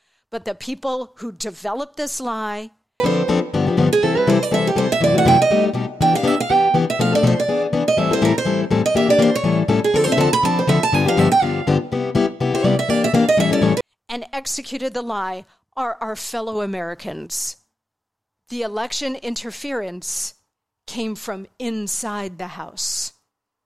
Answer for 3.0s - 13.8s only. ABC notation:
X:1
M:4/4
L:1/8
Q:"Swing" 1/4=244
K:C
V:1 name="Steel-string acoustic guitar"
c2 z4 z _A | A B c d e G c e | d ^f g _e2 z3 | g f e f g2 z e |
f d c d2 z2 _e | e c _B c2 z2 _e | e d c _d2 z2 _A | (3A c e a b a c e a |
_a f e g f2 z2 | z4 z c d e | d e f _e =e d ^c B |]
V:2 name="Steel-string acoustic guitar"
[D,F,CDA] z [D,F,CDA] z [G,,D,F,B,DG] [F,B,DG] [G,,D,F,B,DG] z | [C,E,G,CEA] [G,CEA] [C,E,G,CEA] z [C,E,G,CEA] z [C,E,G,CEA] z | [^F,,C,E,A,E^F] [E,A,EF] [F,,C,E,A,EF] z [B,,G,A,^DG] z [B,,G,A,DG] z | [E,B,DG] [B,DG] [E,B,DG] z [E,B,DG] z [E,B,DG] z |
[B,,F,A,DA] [A,DA] [B,,F,A,DA] z [E,B,D^G] z [E,B,DG] z | [A,,E,G,CEA] [G,CEA] [A,,E,G,CEA] z [A,,E,G,CEA] z [A,,E,G,CEA] z | [E,_B,DG] [B,DG] [E,B,DG] z [A,,E,G,^CEA] z [A,,E,G,CEA] z | [D,F,CDA] [CDA] [D,F,CDA] z [D,F,CDA] z [D,F,CDA] z |
[G,,D,F,B,DG] [F,B,DG] [G,,D,F,B,DG] z [G,,D,F,B,DG] z [G,,D,F,B,DG] z | [C,G,B,EG] z [C,G,B,EG] z [C,G,B,EG] [B,EG] [C,G,B,EG] z | [E,_B,DG] z [E,B,DG] z [A,,E,G,^CEA] [G,CEA] [A,,E,G,CEA] z |]